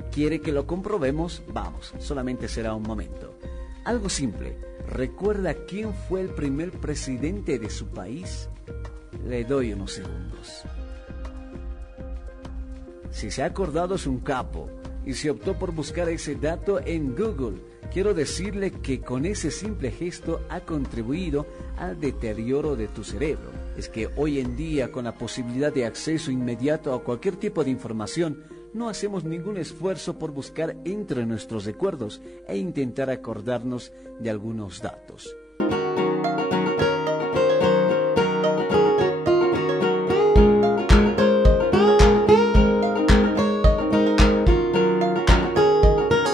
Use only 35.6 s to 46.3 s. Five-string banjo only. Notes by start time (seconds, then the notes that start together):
36.24 F5
36.79 C#5
37.07 D#5
37.50 C#5
38.44 D#5
38.98 C#5
39.26 D#5
39.69 C#5
40.63 F5
41.18 C#5
41.45 D#5
41.88 C#5
42.82 F5
43.37 C5
43.64 D#5
44.06 A#4
45.01 F5
45.56 C#5
45.83 D#5
46.25 C#5